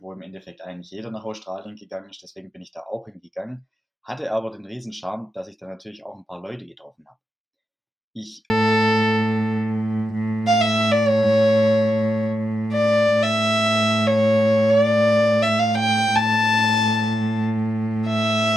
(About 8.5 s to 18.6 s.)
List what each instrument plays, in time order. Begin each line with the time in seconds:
Already playing: cello A2, violin A4
10.13 cello A2
10.47 violin F5
10.62 violin E5
10.91 violin D5
11.08 violin C#5
12.73 violin D5
13.13 cello A2
13.22 violin E5
14.07 violin C#5
14.70 violin C#5
14.81 violin D5
15.42 violin E5
15.59 violin F5
15.75 violin G5
16.12 cello A2, violin A5
18.07 violin E5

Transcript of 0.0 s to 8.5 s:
wo im Endeffekt eigentlich jeder nach Australien gegangen ist, deswegen bin ich da auch hingegangen. Hatte aber den riesen Charme, dass ich da natürlich auch ein paar Leute getroffen habe. Ich